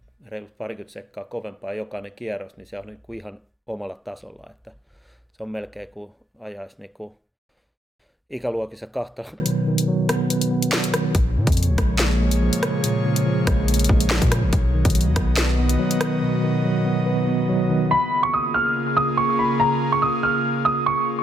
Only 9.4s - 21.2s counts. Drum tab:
HH |x-----x-----x---x-x---x---x-x---|x-----xxxx--x---x-----x---x-x---|x-----x-----x---xxxx--x---x-x---|x-----xxxx--x---x-----x---x-x---|
CP |------------------------x-------|----------------x---------------|------------------------x-------|----------------x---------------|
SD |------------r-----------o---r---|------------r---o-----------r---|------------r-----------o---r---|------------r---o-----------r---|
BD |--------------------------------|o-----o-----o-------------------|------------o-------o-----o-----|o-----o-----o-------------------|

HH |--------------------------------|--------------------------------|--------------------------------|
CP |--------------------------------|--------------------------------|--------------------------------|
SD |--------------------------------|--------------------------------|--------------------------------|
BD |--------------------------------|--------------------------------|--------------------------------|